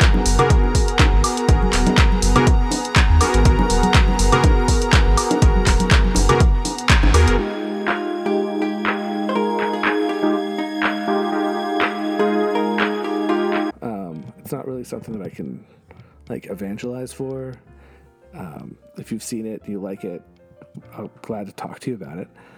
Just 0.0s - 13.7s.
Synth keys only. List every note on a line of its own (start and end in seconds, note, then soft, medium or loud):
0.00 0.36 B3 medium
0.00 0.36 F#4 medium
0.00 0.36 G#4 medium
0.00 0.36 A#4 medium
0.39 1.46 B3 medium
0.39 1.46 F#4 medium
0.39 1.46 G#4 medium
0.39 1.46 A#4 loud
1.48 2.32 B3 medium
1.48 2.32 F#4 medium
1.48 2.33 G#4 medium
1.48 2.33 A#4 medium
2.36 2.48 B3 loud
2.36 2.48 F#4 medium
2.36 2.48 G#4 medium
2.36 2.48 A#4 loud
3.21 3.43 B3 medium
3.21 3.43 F#4 medium
3.21 3.43 G#4 medium
3.21 3.43 A#4 medium
3.45 4.29 B3 medium
3.45 4.29 F#4 medium
3.45 4.29 G#4 medium
3.45 4.29 A#4 medium
4.32 5.39 B3 medium
4.32 5.39 F#4 medium
4.32 5.39 G#4 medium
4.32 5.40 A#4 loud
5.42 6.26 B3 medium
5.42 6.26 F#4 medium
5.42 6.26 G#4 medium
5.42 6.26 A#4 medium
6.29 6.41 B3 medium
6.29 6.41 F#4 medium
6.29 6.41 G#4 medium
6.29 6.41 A#4 loud
7.14 7.36 B3 loud
7.14 7.36 F#4 medium
7.14 7.36 G#4 medium
7.14 7.36 A#4 loud
7.38 8.23 G#3 medium
7.38 8.23 D#4 medium
7.38 8.23 F4 medium
7.38 8.23 G4 medium
8.26 9.33 G#3 medium
8.26 9.33 D#4 medium
8.26 9.33 F4 medium
8.26 9.33 G4 medium
9.35 10.19 G#3 medium
9.35 10.19 D#4 medium
9.35 10.19 F4 medium
9.35 10.20 G#4 medium
10.22 10.35 G#3 medium
10.22 10.35 D#4 medium
10.22 10.35 F4 medium
10.22 10.35 G4 loud
11.07 11.29 G#3 medium
11.07 11.29 D#4 medium
11.07 11.30 F4 medium
11.07 11.30 G4 medium
11.32 12.16 G#3 medium
11.32 12.16 D#4 medium
11.32 12.16 F4 medium
11.32 12.16 G4 medium
12.19 13.26 G#3 medium
12.19 13.26 D#4 medium
12.19 13.26 F4 medium
12.19 13.26 G#4 medium
13.29 13.71 G#3 medium
13.29 13.71 D#4 medium
13.29 13.71 F4 medium
13.29 13.71 G4 medium